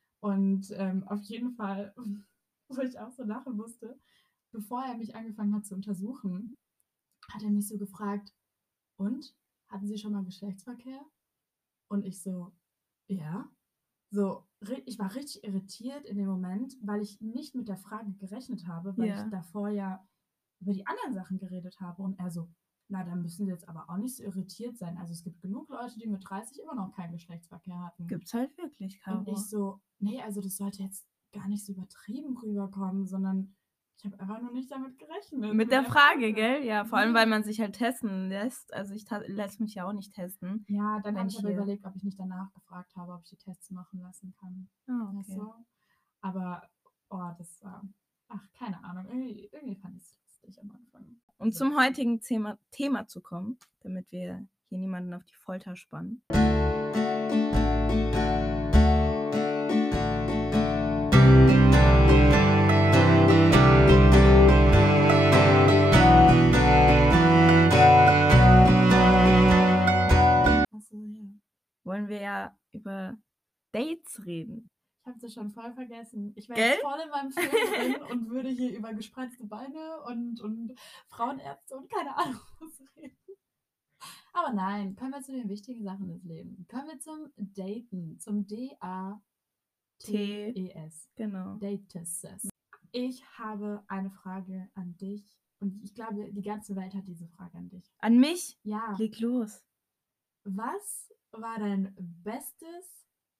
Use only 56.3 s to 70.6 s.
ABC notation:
X:1
M:4/4
L:1/8
Q:"Swing" 1/4=100
K:Clyd
V:1 name="Mandolin"
z8 | z8 | G, c D c D e c e | G, c D c D e c e |
B, B D B D f B f | B, B D B D f B f |]
V:2 name="Steel-string acoustic guitar"
[D,A,DF]2 [D,A,DF] [A,DF] [D,A,DF] [A,DF] [D,A,DF]2 | [D,A,DF]2 [D,A,DF] [A,DF] [D,A,DF] [A,DF] [D,A,DF]2 | [C,E,G,DG] [G,DG] [C,E,G,DG] [G,DG] [E,G,DG]2 [C,E,G,DG] [G,DG] | [C,E,G,DG] [G,DG] [C,E,G,DG] [G,DG] [E,G,DG]2 [C,E,G,DG] [G,DG] |
[B,,F,B,DF] [B,DF] [B,,F,B,DF] [B,DF] [F,B,DF]2 [B,,F,B,DF] [B,DF] | [B,,F,B,DF] [B,DF] [B,,F,B,DF] [B,DF] [F,B,DF]2 [B,,F,B,DF] [B,DF] |]
V:3 name="Cello" clef=bass
z8 | z8 | C,2 D,4 E, E, | D,2 D,6 |
E,2 D,2 E,2 D,2 | F,6- F, z |]
V:4 name="Upright bass" clef=bass
D,, z3 A,,,4 | D,, z3 A,,,4 | C,, C,,3 G,,4 | C,, C,,3 G,,4 |
B,,, B,,,3 F,,4 | B,,, B,,,3 F,,2 E,, D,, |]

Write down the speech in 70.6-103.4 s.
Achso, ja. wollen wir ja über Dates reden. Ich habe das schon voll vergessen. Ich wäre jetzt voll in meinem Film drin und würde hier über gespreizte Beine und, und Frauenärzte und keine Ahnung was reden. Aber nein, kommen wir zu den wichtigen Sachen des Lebens. Kommen wir zum Daten, zum D-A-T-E-S. Genau. Dates. Ich habe eine Frage an dich und ich glaube, die ganze Welt hat diese Frage an dich. An mich? Ja, Leg los. was war dein bestes